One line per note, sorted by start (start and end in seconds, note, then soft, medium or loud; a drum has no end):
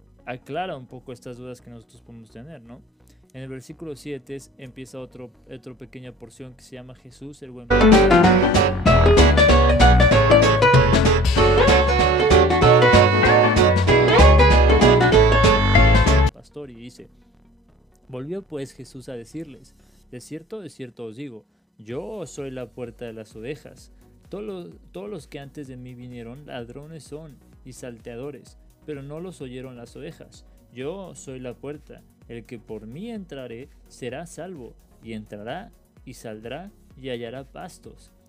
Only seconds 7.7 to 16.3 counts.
7.70 8.11 G1 medium
7.70 7.81 D3 medium
7.70 7.81 F#3 medium
7.70 7.81 B3 medium
7.70 7.82 B3 medium
7.70 7.82 D4 medium
7.70 7.82 G4 medium
7.70 7.80 B4 loud
7.81 7.92 A3 medium
7.81 7.91 A4 medium
7.92 8.03 D3 medium
7.92 8.04 F#3 medium
7.92 8.11 G3 medium
7.92 8.04 B3 medium
7.92 8.04 D4 medium
7.92 8.10 G4 medium
7.92 8.04 G4 medium
7.92 snare medium
7.92 hi-hat pedal medium
8.11 8.23 F3 medium
8.11 8.22 G3 medium
8.11 8.22 B3 medium
8.11 8.22 D4 medium
8.11 8.22 F4 medium
8.11 8.22 F#4 medium
8.11 8.22 G4 medium
8.11 snare soft
8.23 8.50 G1 medium
8.23 8.44 D3 medium
8.23 8.36 F#3 medium
8.23 8.44 F#3 medium
8.23 8.45 B3 medium
8.23 8.45 D4 medium
8.23 8.35 F#4 medium
8.23 8.45 G4 medium
8.23 brush sweep medium
8.23 snare soft
8.42 8.53 G3 medium
8.42 8.53 B3 medium
8.42 8.53 D4 medium
8.42 8.53 F#4 medium
8.42 8.54 G4 medium
8.54 8.81 F#1 medium
8.54 8.66 D3 medium
8.54 8.66 F#3 medium
8.54 8.66 B3 medium
8.54 8.67 D4 medium
8.54 8.67 G4 medium
8.54 snare medium
8.54 hi-hat pedal medium
8.86 9.11 E1 medium
8.86 9.07 E3 medium
8.86 9.07 B3 medium
8.86 9.07 D4 medium
8.86 9.07 G#4 medium
8.86 9.05 E5 medium
8.86 brush sweep medium
8.86 snare medium
9.06 9.18 G#4 medium
9.17 9.44 D2 medium
9.17 9.29 E3 medium
9.17 9.35 G#3 medium
9.17 9.35 B3 medium
9.17 9.29 B3 medium
9.17 9.35 D4 medium
9.17 9.29 D4 medium
9.17 9.35 E4 medium
9.17 9.35 G#4 medium
9.17 9.29 G#4 loud
9.17 9.37 B4 medium
9.17 snare medium
9.17 hi-hat pedal medium
9.37 9.48 D5 loud
9.37 snare soft
9.48 9.75 C#2 medium
9.48 9.69 E3 medium
9.48 9.69 B3 medium
9.48 9.70 D4 medium
9.48 9.70 G#4 medium
9.48 9.69 C#5 medium
9.48 brush sweep medium
9.48 snare medium
9.69 9.80 D5 loud
9.79 10.06 B1 medium
9.79 9.91 E3 medium
9.79 9.91 B3 medium
9.79 9.91 D4 medium
9.79 9.92 G#4 medium
9.79 10.00 F#5 loud
9.79 snare medium
9.79 hi-hat pedal soft
10.00 10.11 D5 medium
10.00 snare soft
10.11 10.61 A1 medium
10.11 10.32 C#3 medium
10.11 10.32 E3 medium
10.11 10.32 A3 medium
10.11 10.32 C#4 medium
10.11 10.32 A4 medium
10.11 10.31 C#5 medium
10.11 brush sweep medium
10.11 snare medium
10.30 10.41 E3 medium
10.30 10.41 A3 medium
10.30 10.41 C#4 medium
10.30 10.41 E4 medium
10.30 10.41 A4 loud
10.30 10.42 D5 loud
10.42 10.53 C#3 medium
10.42 10.54 E3 medium
10.42 10.54 A3 medium
10.42 10.54 C#4 medium
10.42 10.54 A4 medium
10.42 10.62 C#5 medium
10.42 hi-hat pedal medium
10.62 11.02 B4 loud
10.62 mid tom medium
10.73 11.24 E1 medium
10.73 10.94 C#3 medium
10.73 10.95 E3 medium
10.73 10.95 A3 medium
10.73 10.95 C#4 medium
10.73 10.95 A4 medium
10.73 mid tom medium
10.92 11.03 E3 medium
10.92 11.03 A3 medium
10.92 11.04 C#4 medium
10.92 11.04 E4 medium
10.92 11.04 A4 medium
10.92 snare medium
11.05 11.16 C#3 medium
11.05 11.16 E3 medium
11.05 11.17 A3 medium
11.05 11.17 C#4 medium
11.05 11.17 A4 medium
11.05 snare medium
11.05 hi-hat pedal medium
11.25 kick medium
11.25 crash medium
11.35 11.67 F#1 medium
11.35 11.57 D3 medium
11.35 12.23 F#3 medium
11.35 11.57 F#3 medium
11.35 12.23 A3 medium
11.35 11.57 A3 medium
11.35 12.23 D4 medium
11.35 11.58 D4 medium
11.35 12.23 F#4 medium
11.35 11.55 F#4 medium
11.35 11.58 F#4 medium
11.35 12.23 A4 medium
11.35 11.58 A4 medium
11.35 brush sweep medium
11.35 snare soft
11.57 11.67 A4 medium
11.57 11.68 C#5 medium
11.67 11.98 C#2 medium
11.67 11.79 D3 medium
11.67 11.79 F#3 medium
11.67 11.79 A3 medium
11.67 11.79 D4 medium
11.67 11.79 F#4 medium
11.67 11.90 A4 medium
11.67 11.88 C#5 medium
11.67 snare medium
11.67 hi-hat pedal medium
11.87 12.18 F#4 medium
11.87 12.20 B4 medium
11.87 snare soft
11.99 12.29 D2 medium
11.99 12.20 D3 medium
11.99 12.20 F#3 medium
11.99 12.20 A3 medium
11.99 12.20 D4 medium
11.99 12.20 F#4 medium
11.99 brush sweep soft
11.99 snare medium
12.19 12.32 F#4 medium
12.19 12.31 A4 medium
12.30 12.61 E2 medium
12.30 12.42 D3 medium
12.30 12.42 F#3 medium
12.30 12.42 A3 medium
12.30 12.50 D4 medium
12.30 12.42 D4 medium
12.30 12.42 F#4 medium
12.30 12.50 G4 medium
12.30 snare medium
12.30 hi-hat pedal medium
12.50 12.61 D4 medium
12.50 12.61 F#4 medium
12.50 snare soft
12.61 12.82 B2 medium
12.61 12.92 B2 medium
12.61 12.82 F#3 medium
12.61 12.83 A3 medium
12.61 12.83 D#4 medium
12.61 12.80 F#4 medium
12.61 12.83 F#4 medium
12.61 12.82 A4 medium
12.61 brush sweep soft
12.61 snare soft
12.82 13.72 F#4 medium
12.82 13.72 B4 medium
12.93 13.23 G2 loud
12.93 13.04 B2 medium
12.93 13.04 F#3 medium
12.93 13.04 A3 medium
12.93 13.05 D#4 medium
12.93 13.05 F#4 medium
12.93 snare medium
12.93 hi-hat pedal medium
13.12 13.42 A3 medium
13.12 13.42 B3 medium
13.12 13.42 D#4 medium
13.12 13.42 F#4 medium
13.12 13.42 A4 medium
13.23 13.55 A2 medium
13.23 13.45 B2 medium
13.23 13.45 F#3 medium
13.23 13.46 A3 medium
13.23 13.46 D#4 medium
13.23 13.46 F#4 medium
13.23 13.42 A4 medium
13.23 13.43 D5 medium
13.23 brush sweep medium
13.23 snare soft
13.43 13.54 A3 medium
13.43 13.54 B3 medium
13.43 13.55 D#4 medium
13.43 13.55 F#4 medium
13.43 13.54 A4 medium
13.43 13.55 A4 medium
13.43 13.55 D5 medium
13.56 13.86 F#2 medium
13.56 13.67 B2 medium
13.56 13.68 F#3 medium
13.56 13.68 A3 medium
13.56 13.68 D#4 medium
13.56 13.68 F#4 medium
13.56 13.81 B4 medium
13.56 snare medium
13.56 hi-hat pedal medium
13.76 snare soft
13.87 14.18 B1 medium
13.87 14.08 B2 medium
13.87 14.08 E3 medium
13.87 14.08 B3 medium
13.87 14.08 D4 medium
13.87 14.06 E4 medium
13.87 14.08 G#4 medium
13.87 brush sweep soft
13.87 snare soft
14.07 14.36 G#4 medium
14.07 14.39 C#5 medium
14.18 14.49 D2 loud
14.18 14.30 B2 medium
14.18 14.30 E3 medium
14.18 14.30 B3 medium
14.18 14.30 D4 medium
14.18 14.30 G#4 medium
14.18 snare medium
14.18 hi-hat pedal medium
14.38 14.68 G#4 medium
14.38 14.71 B4 medium
14.38 snare soft
14.50 14.80 C#2 medium
14.50 14.71 B2 medium
14.50 14.71 E3 medium
14.50 14.71 B3 medium
14.50 14.71 D4 medium
14.50 14.71 G#4 medium
14.50 brush sweep medium
14.50 snare soft
14.69 15.10 G#3 medium
14.69 15.10 B3 medium
14.69 15.10 D4 medium
14.69 15.10 E4 medium
14.69 14.83 F#4 medium
14.69 15.10 G#4 medium
14.69 14.75 A4 medium
14.81 15.12 B1 loud
14.81 14.92 B2 medium
14.81 14.93 E3 medium
14.81 14.93 B3 medium
14.81 14.93 D4 medium
14.81 15.01 E4 medium
14.81 15.00 G#4 medium
14.81 14.93 G#4 medium
14.81 snare medium
14.81 hi-hat pedal medium
15.01 15.12 D4 medium
15.01 15.12 F#4 medium
15.01 snare soft
15.12 15.43 A1 medium
15.12 15.33 C#3 medium
15.12 15.33 E3 medium
15.12 15.34 A3 medium
15.12 15.34 C#4 medium
15.12 15.31 E4 medium
15.12 15.31 A4 medium
15.12 15.34 A4 medium
15.12 brush sweep medium
15.12 snare medium
15.32 16.22 A4 medium
15.32 16.22 C#5 loud
15.43 15.74 G1 loud
15.43 15.55 C#3 medium
15.43 15.55 E3 medium
15.43 15.55 A3 medium
15.43 15.56 C#4 medium
15.43 15.55 A4 medium
15.43 snare medium
15.43 hi-hat pedal medium
15.74 16.06 A1 medium
15.74 15.96 C#3 medium
15.74 15.93 E3 medium
15.74 15.96 E3 medium
15.74 15.93 A3 soft
15.74 15.96 A3 medium
15.74 15.93 C#4 soft
15.74 15.96 C#4 medium
15.74 15.93 E4 medium
15.74 15.96 A4 medium
15.74 15.93 A4 medium
15.74 15.94 F5 medium
15.95 16.06 C5 medium
15.95 snare medium
16.06 16.29 C#2 medium
16.06 16.18 C#3 medium
16.06 16.24 E3 medium
16.06 16.18 E3 medium
16.06 16.24 A3 medium
16.06 16.18 A3 medium
16.06 16.24 C#4 medium
16.06 16.18 C#4 medium
16.06 16.24 E4 medium
16.06 16.25 A4 medium
16.06 16.24 A4 medium
16.06 16.18 A4 medium
16.06 snare medium
16.06 hi-hat pedal medium
16.26 kick medium
16.26 crash medium